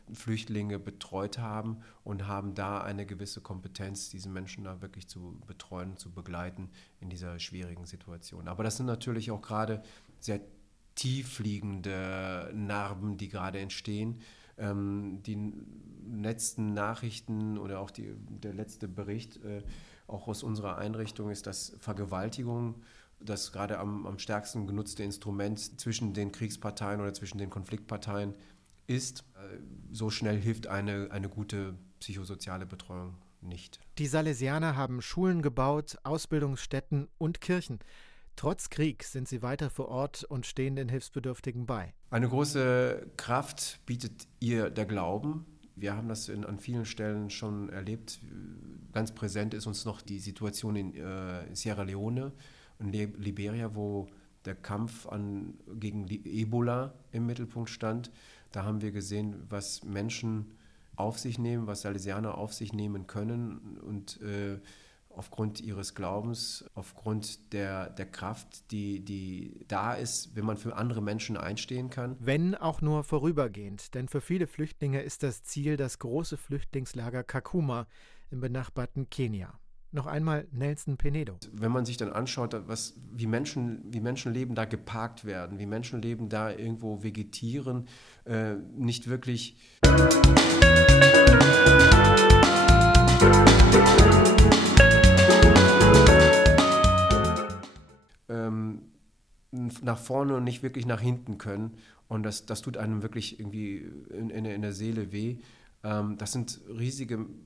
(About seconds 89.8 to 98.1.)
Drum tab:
HH |xxxx-xxxxxxx-xxx|xxxx-xxxxxxx-xxx|xxxx-xxxxxxx-xxx|xxxx-xxxxxxx-xxx|
SD |----o----o--o--o|----o----o--o--o|----o----oo-o--o|-o--o-------o---|
BD |o--o--o-o--o----|o--o--o-o----o--|o--o--o-o--o----|o--o--o-o----o--|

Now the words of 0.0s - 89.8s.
Flüchtlinge betreut haben und haben da eine gewisse Kompetenz, diese Menschen da wirklich zu betreuen, zu begleiten in dieser schwierigen Situation. Aber das sind natürlich auch gerade sehr tiefliegende Narben, die gerade entstehen. Ähm, die letzten Nachrichten oder auch die, der letzte Bericht, äh, auch aus unserer Einrichtung, ist, dass Vergewaltigung das gerade am, am stärksten genutzte Instrument zwischen den Kriegsparteien oder zwischen den Konfliktparteien ist. Äh, so schnell hilft eine, eine gute psychosoziale Betreuung nicht. Die Salesianer haben Schulen gebaut, Ausbildungsstätten und Kirchen. Trotz Krieg sind sie weiter vor Ort und stehen den Hilfsbedürftigen bei. Eine große Kraft bietet ihr der Glauben. Wir haben das in, an vielen Stellen schon erlebt. Ganz präsent ist uns noch die Situation in äh, Sierra Leone und Liberia, wo der Kampf an, gegen Ebola im Mittelpunkt stand. Da haben wir gesehen, was Menschen auf sich nehmen, was Salesianer auf sich nehmen können und äh, aufgrund ihres Glaubens, aufgrund der, der Kraft, die, die da ist, wenn man für andere Menschen einstehen kann. Wenn auch nur vorübergehend, denn für viele Flüchtlinge ist das Ziel das große Flüchtlingslager Kakuma im benachbarten Kenia. Noch einmal Nelson Penedo. Wenn man sich dann anschaut, was, wie, Menschen, wie Menschenleben da geparkt werden, wie Menschenleben da irgendwo vegetieren, äh, nicht wirklich